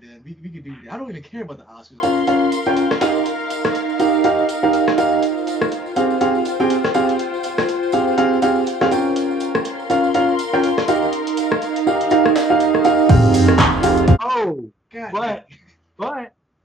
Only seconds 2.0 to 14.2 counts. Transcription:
Already playing: A#4 F5 C6
2.03 C#4 F4 A#4 F5, closed hi-hat, tambourine
2.17 tambourine
2.27 C#4 F4 A#4 F5, closed hi-hat, tambourine
2.41 tambourine
2.52 closed hi-hat, tambourine
2.66 C#4 F4 A#4 G5, tambourine
2.77 closed hi-hat, tambourine
2.91 cross-stick, snare, tambourine
3.01 D#4 G4 A#4 F5, snare, closed hi-hat, tambourine
3.15 tambourine
3.25 closed hi-hat, tambourine
3.40 tambourine
3.50 closed hi-hat, tambourine
3.64 cross-stick, snare, tambourine
3.75 closed hi-hat, tambourine
3.89 tambourine
4.00 D#4 G4 A#4 F5, closed hi-hat, tambourine
4.14 tambourine
4.24 D#4 G4 A#4 F5, closed hi-hat, tambourine
4.39 tambourine
4.49 closed hi-hat, tambourine
4.63 D#4 G4 A#4 F5, tambourine
4.73 closed hi-hat, tambourine
4.88 cross-stick, snare
4.98 D#4 G4 A#4 F5, closed hi-hat, tambourine
5.12 tambourine
5.23 F4, closed hi-hat, tambourine
5.30 C5
5.38 tambourine
5.44 G5, closed hi-hat
5.48 tambourine
5.62 cross-stick, tambourine
5.72 closed hi-hat, tambourine
5.86 tambourine
5.96 C4 G4 G#4 F5, closed hi-hat, tambourine
6.10 tambourine
6.21 C4 G4 G#4 F5, closed hi-hat, tambourine
6.35 tambourine
6.45 closed hi-hat, tambourine
6.60 C4 G4 G#4 G5, tambourine
6.70 closed hi-hat, tambourine
6.84 cross-stick, snare, tambourine
6.94 C4 G4 G#4 F5, closed hi-hat, tambourine
7.09 closed hi-hat, tambourine
7.19 closed hi-hat, tambourine
7.34 tambourine
7.43 closed hi-hat, tambourine
7.58 cross-stick, snare, tambourine
7.69 closed hi-hat, tambourine
7.83 tambourine
7.92 C4 G4 G#4 F5, closed hi-hat, tambourine
8.07 tambourine
8.18 C4 G4 G#4 F5, closed hi-hat, tambourine
8.33 tambourine
8.42 C4 G4 G#4 F5, closed hi-hat, tambourine
8.56 tambourine
8.66 closed hi-hat, tambourine
8.81 C4 G4 G#4 F5, cross-stick, snare, tambourine
8.91 C#4 F4 A#4 G5, closed hi-hat, tambourine
9.05 tambourine
9.12 F5, closed hi-hat
9.17 tambourine
9.31 tambourine
9.40 closed hi-hat, tambourine
9.55 cross-stick, tambourine
9.64 closed hi-hat, tambourine
9.69 C6
9.79 tambourine
9.90 C#4 F4 A#4 F5, closed hi-hat, tambourine
10.04 tambourine
10.14 C#4 F4 A#4 F5, closed hi-hat, tambourine
10.29 tambourine
10.39 closed hi-hat, tambourine
10.53 C#4 F4 A#4 G5, tambourine
10.64 closed hi-hat, tambourine
10.77 cross-stick, snare, tambourine
10.88 D#4 G4 A#4 F5, closed hi-hat, tambourine
11.02 tambourine
11.13 closed hi-hat, tambourine
11.27 closed hi-hat, tambourine
11.37 closed hi-hat, tambourine
11.51 cross-stick, tambourine
11.62 closed hi-hat, tambourine
11.76 closed hi-hat, tambourine
11.87 D#4 G4 A#4 F5, tambourine
12.01 closed hi-hat, tambourine
12.10 D#4 G4 A#4 F5, closed hi-hat, tambourine
12.26 cross-stick, tambourine
12.36 snare, closed hi-hat, tambourine
12.50 D#4 G4 A#4 F5, tambourine
12.60 closed hi-hat, tambourine
12.75 cross-stick, tambourine
12.84 D#4 G4 A#4 F5, closed hi-hat, tambourine
12.99 tambourine
13.09 F1 C4 F4 G4 G#4 F5, kick, closed hi-hat, crash, tambourine, sub drop, shaker
13.24 tambourine
13.34 closed hi-hat, open hi-hat, tambourine, shaker
13.47 C5, cross-stick, tambourine, shaker
13.59 kick, snare, clap, closed hi-hat, tambourine, shaker
13.73 tambourine
13.83 F1 C4 G4 G#4 F5, closed hi-hat, open hi-hat, tambourine, shaker
13.97 closed hi-hat, tambourine, shaker
14.03 G5
14.08 F1 C4 G4 G#4 F5, kick, closed hi-hat, tambourine, shaker

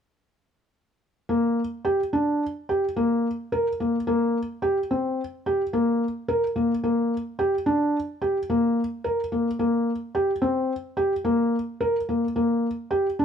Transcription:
1.29 A#3
1.85 G4
2.13 D4
2.69 G4
2.96 A#3
3.52 A#4
3.80 A#3
4.07 A#3
4.62 G4
4.91 C4
5.46 G4
5.73 A#3
6.28 A#4
6.56 A#3
6.84 A#3
7.39 G4
7.66 D4
8.22 G4
8.50 A#3
9.04 A#4
9.32 A#3
9.59 A#3
10.15 G4
10.42 C4
10.97 G4
11.25 A#3
11.81 A#4
12.09 A#3
12.36 A#3
12.91 G4
13.19 D4

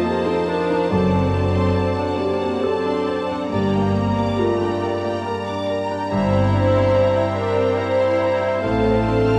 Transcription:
Already playing: F2 F3 C4 D4 D#4 C5 D#5 A5
0.01 A#3 G4 A5
0.05 A4
0.24 C4 D#4 A4 C6
0.45 D4 A#4 C5 A5
0.68 D#4 F5
0.89 F#1 F#2 F#3 C4 A4 D5
1.11 C4 F#5
1.33 D4 A5
1.54 C4 C6
1.75 C5 A5
1.97 D4 F#5
2.18 A#3 G4 C5 D5
2.42 C4 F#5
2.63 C4 A4 A5
2.85 D4 C6
3.07 C5 A5
3.28 D4 F#5
3.50 G1 G2 G3 A#3 G4 D5 A#5
3.74 A#3 G5
3.96 C4 A#5
4.19 A#3 D6
4.38 A3 F4 A#4 A#5
4.61 D4 G5
4.82 A#4 D5
5.04 A#3 G5
5.26 A#4 A#5
5.48 D4 D6
5.69 A#4 A#5
5.91 D4 G5
6.11 G1 G2 E4 C5 E5
6.32 C4 G5
6.54 D4 A#5
6.74 C4 C6
6.95 C5 A#5
7.15 E4 G5
7.37 D4 A#4 C5 E5
7.56 C4 G5
7.77 E4 A#4 C5 A#5
7.99 E4 C6
8.19 C5 A#5
8.41 E4 G5
8.61 A1 A2 A3 C4 A4 F5 A5
8.85 C4 A5
9.06 D4 C6
9.28 C4 F6

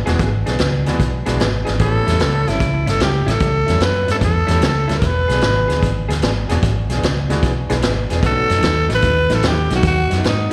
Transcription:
0.06 E1 E3 G#3 B3 D4 E4 F#4 G#4, snare, closed hi-hat
0.19 G#1, kick, snare, closed hi-hat
0.46 B1 E3 B3 D4 G#4, snare, closed hi-hat
0.59 C#2, snare, closed hi-hat
0.86 D2 E3 G#3 B3 D4 E4 F#4 G#4, snare, closed hi-hat
0.99 B1, kick, snare, closed hi-hat
1.26 B1 E3 G#3 B3 D4 E4 F#4 G#4, snare, closed hi-hat
1.40 G#1, snare, closed hi-hat
1.65 G#1 E3 B3 D4 G#4, snare, closed hi-hat
1.79 A1 A3 B3 C#4 E4 G4 A4, kick, snare, closed hi-hat
2.07 E2 A2 G3 C#4 E4, snare, closed hi-hat
2.20 C#2, snare, closed hi-hat
2.46 G1 A2 G3 C#4 E4, snare, closed hi-hat
2.60 C#2, kick, snare, closed hi-hat
2.86 G1 A2 G3 C#4 E4 A4, snare, closed hi-hat
3.00 C#2 G4, snare, closed hi-hat
3.26 A1 A2 G3 C#4 E4 A4, snare, closed hi-hat
3.40 C#2, kick, snare, closed hi-hat
3.66 E2 A2 G3 C#4 E4, snare, closed hi-hat
3.80 F#2 B4, snare, closed hi-hat
4.08 G2 A2 G3 C#4 E4 A4, snare, closed hi-hat
4.21 E2 A4, kick, snare, closed hi-hat
4.47 E2 A2 G3 A3 B3 C#4 E4 G4, snare, closed hi-hat
4.62 C#2, snare, closed hi-hat
4.88 D2 A2 G3 C#4 E4, snare, closed hi-hat
4.98 E1 A#4, kick, closed hi-hat
5.03 B4, snare
5.28 B1 E3 B3 D4 G#4, snare, closed hi-hat
5.41 G#1, snare, closed hi-hat
5.68 D2 E3 B3 D4 G#4, snare, closed hi-hat
5.82 G#1, kick, snare, closed hi-hat
6.09 D2 E3 B3 D4 G#4, snare, closed hi-hat
6.22 G#1, snare, closed hi-hat
6.49 E1 E3 G#3 B3 D4 E4 F#4 G#4, snare, closed hi-hat
6.63 G#1, kick, snare, closed hi-hat
6.89 B1 E3 B3 D4 G#4, snare, closed hi-hat
7.03 C#2, snare, closed hi-hat
7.29 D2 E3 G#3 B3 D4 E4 F#4 G#4, snare, closed hi-hat
7.43 B1, kick, snare, closed hi-hat
7.69 B1 E3 G#3 B3 D4 E4 G#4, snare, closed hi-hat
7.82 G#1, snare, closed hi-hat
8.10 E1 E3 B3 D4 G#4, snare, closed hi-hat
8.23 B1 A3 B3 C#4 D#4 F#4 A4, kick, snare, closed hi-hat
8.49 F#2 B2 F#3 A3 D#4, snare, closed hi-hat
8.62 D#2, snare, closed hi-hat
8.89 A1 B2 F#3 A3 D#4, snare, closed hi-hat
8.95 B4
9.02 D#2, kick, snare, closed hi-hat
9.29 A1 B2 F#3 A3 D#4, snare, closed hi-hat
9.34 A4
9.43 D#2, snare, closed hi-hat
9.47 G4
9.70 B1 B2 F#3 A3 D#4, snare, closed hi-hat
9.75 F#4
9.83 D#2, kick, snare, closed hi-hat
9.87 F#4
10.10 F#2 B2 F#3 A3 D#4, snare, closed hi-hat
10.24 G#2 D#4, snare, closed hi-hat

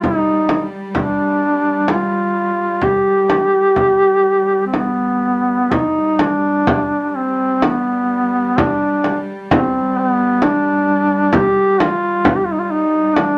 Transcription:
Already playing: G3
0.04 D#4, frame drum
0.49 frame drum
0.95 D4, frame drum
1.88 F4, frame drum
2.82 G4, frame drum
3.30 frame drum
3.76 frame drum
4.67 C4
4.74 B3, frame drum
5.71 G3 D#4, frame drum
6.19 D4, frame drum
6.67 frame drum
7.10 D4
7.17 C4
7.62 B3, frame drum
8.58 D4, frame drum
9.04 frame drum
9.51 C4, frame drum
9.99 B3
10.42 D4, frame drum
11.33 G4, frame drum
11.80 F4, frame drum
12.25 frame drum
12.36 G4
12.45 F4
12.52 D#4
12.59 F4
12.71 D#4
13.15 D4, frame drum

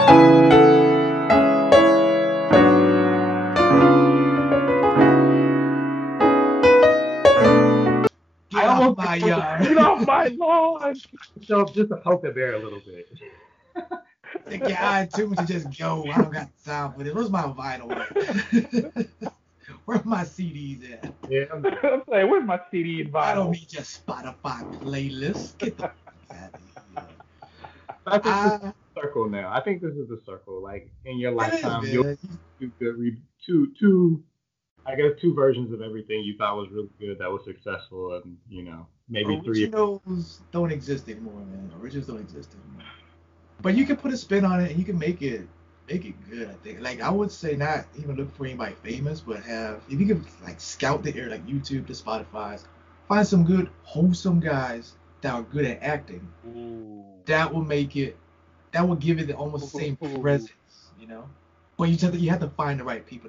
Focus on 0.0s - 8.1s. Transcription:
Already playing: C3
0.08 C#3 E3 B3 E4 B4 G#5
0.51 A4 F#5
1.30 G#3 C#4 G#4 E5
1.72 E4 C#5
2.51 G#2 F#3 B3 C#5
2.55 D4 F#4
3.56 F4 D5
3.70 C#3 B3
3.77 D4 F4
4.36 D5
4.52 C#5
4.68 B4
4.83 G#4
4.95 C#3 B3 D#4
4.99 E4 F#4
6.20 B3 C#4 D#4 G#4
6.63 B4
6.83 D#5
7.25 C#5
7.36 B2
7.41 A3 B3 D5
7.47 D4
7.86 F#4
8.04 A4

